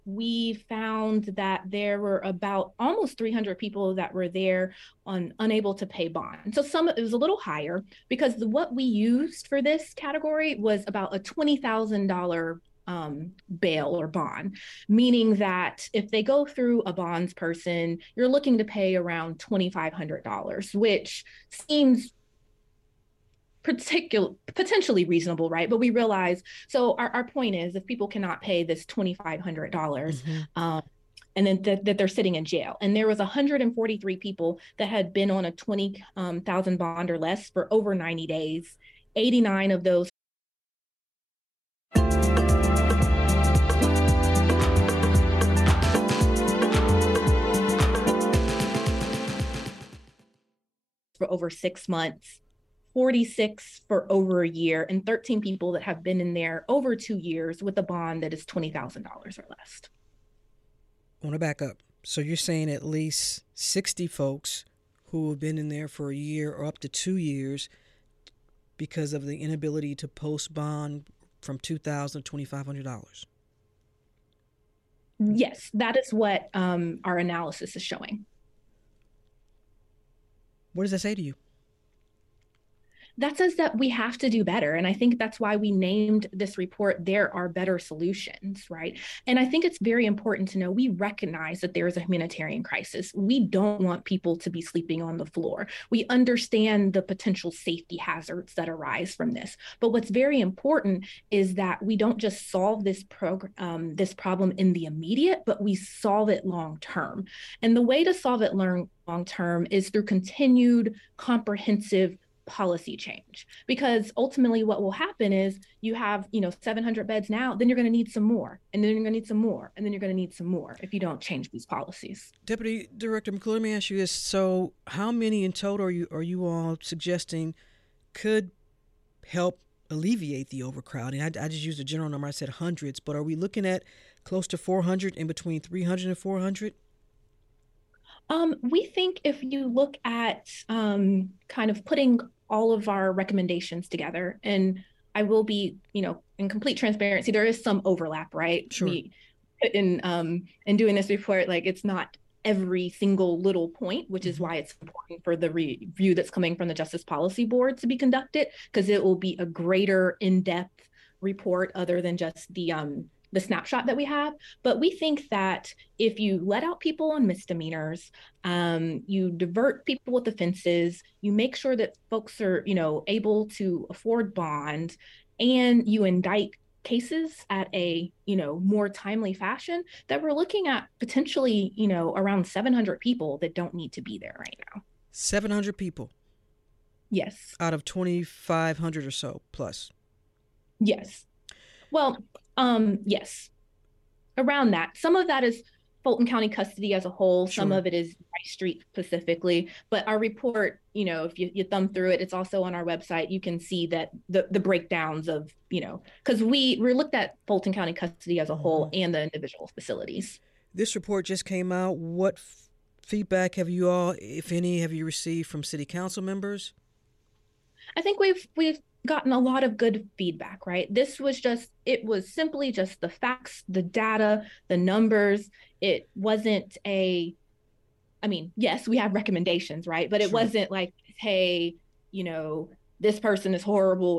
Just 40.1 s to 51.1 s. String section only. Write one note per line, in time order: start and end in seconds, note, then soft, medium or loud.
41.96 43.80 D3 medium
41.96 43.80 F3 medium
41.96 43.80 C4 medium
41.96 45.90 G4 medium
41.96 43.80 E5 medium
43.82 45.92 E3 medium
43.82 45.92 D4 medium
45.94 48.31 G3 medium
45.94 48.31 F4 medium
45.94 48.31 A4 medium
45.94 48.31 B4 medium
48.33 50.43 A3 medium
48.33 50.43 C4 medium
48.33 50.43 G4 medium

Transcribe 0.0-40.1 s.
we found that there were about almost 300 people that were there on unable to pay bond. So some it was a little higher because the, what we used for this category was about a twenty thousand dollar um, bail or bond, meaning that if they go through a bonds person, you're looking to pay around $2,500, which seems particular potentially reasonable right? But we realize so our, our point is if people cannot pay this $2500 mm-hmm. um, and then th- that they're sitting in jail. And there was 143 people that had been on a 20000 um, bond or less for over 90 days 89 of those